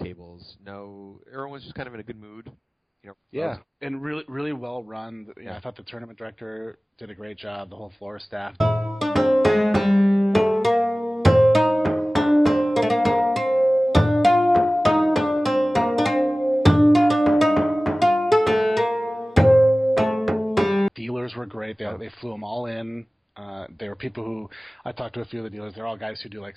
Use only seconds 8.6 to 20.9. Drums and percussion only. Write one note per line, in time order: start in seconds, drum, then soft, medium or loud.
9.16 darbuka tek medium
9.16 frame drum medium
9.45 darbuka tek medium
9.45 frame drum medium
9.74 darbuka tek medium
9.74 frame drum medium
9.92 darbuka ka soft
10.06 darbuka ka soft
10.35 darbuka tek medium
10.35 frame drum medium
10.65 darbuka ka soft
10.96 darbuka ka soft
11.25 frame drum medium
11.25 darbuka dum medium
11.56 darbuka ka soft
11.85 darbuka tek medium
11.85 frame drum medium
12.15 darbuka tek medium
12.15 frame drum medium
12.46 darbuka tek medium
12.46 frame drum medium
12.60 darbuka ka soft
12.75 darbuka ka soft
13.05 darbuka tek medium
13.05 frame drum medium
13.35 darbuka ka soft
13.66 darbuka ka soft
13.95 darbuka dum medium
13.95 frame drum medium
14.55 darbuka tek medium
14.55 frame drum medium
14.85 darbuka tek medium
14.85 frame drum medium
15.16 darbuka tek medium
15.16 frame drum medium
15.31 darbuka ka soft
15.75 darbuka tek medium
15.75 frame drum medium
16.35 darbuka ka soft
16.65 darbuka dum medium
16.65 frame drum medium
16.96 darbuka ka soft
17.26 darbuka tek medium
17.26 frame drum medium
17.57 darbuka tek medium
17.57 frame drum medium
17.86 darbuka tek medium
17.86 frame drum medium
18.02 darbuka ka soft
18.17 darbuka ka soft
18.47 darbuka tek medium
18.47 frame drum medium
18.78 darbuka ka soft
19.07 darbuka ka soft
19.37 darbuka dum medium
19.37 frame drum medium
19.51 darbuka ka soft
19.67 darbuka ka soft
19.97 darbuka tek medium
19.97 frame drum medium
20.28 frame drum medium
20.57 darbuka tek medium
20.57 frame drum medium
20.72 darbuka ka soft